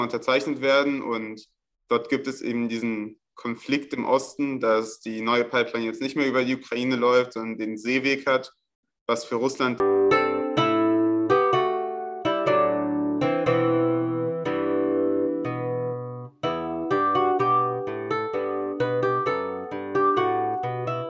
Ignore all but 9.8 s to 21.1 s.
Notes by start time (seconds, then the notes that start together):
Already playing: G2 B3 G4
10.11 C4 A4
10.57 A2 A3 E4
11.30 B3 G4
11.53 A3 F#4
12.25 G3 E4
12.46 A2 F#3 D4
13.21 E3 C4
13.46 B2 E3 C4
14.45 G2 E3 B3
15.45 B2
16.43 E2 B3 E4
16.91 G2 G4
17.15 F#4
17.39 B2 G4
17.87 A2
18.11 A4
18.33 G2 B3
18.80 B2 B4
19.03 G4
19.26 F#2 B3 A4
19.71 G2
19.95 G4
20.17 A2 F#4
20.63 B2
20.87 E4